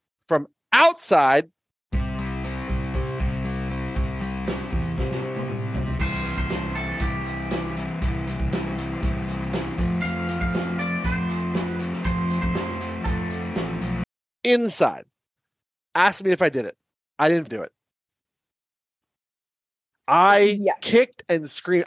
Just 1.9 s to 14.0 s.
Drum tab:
CC |----------------|----------------|x---------------|----------------|
HH |o-o-o-o-o-o-o-o-|o-o-o-o---------|--x-x-x-x-x-x-x-|x-x-x-x-x-x-x-x-|
SD |----------------|----o---oo------|----o-------o---|----o-------o---|
T1 |----------------|-----------o----|----------------|----------------|
T2 |----------------|------------o---|----------------|----------------|
FT |----------------|--------------oo|----------------|----------------|
BD |o-----o-o-o-----|o-----o-o-------|o--o----o-------|o--o----o-----o-|

CC |----------------|----------------|
HH |x-x-x-x-x-x-x-x-|x-x-x-x-x-x-x-x-|
SD |----o-------o--o|----o-------o---|
T1 |----------------|----------------|
T2 |----------------|----------------|
FT |----------------|----------------|
BD |---o----o-------|o--o----o-------|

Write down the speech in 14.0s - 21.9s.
inside. Asked me if I did it. I didn't do it. I uh, Yeah. kicked and screamed.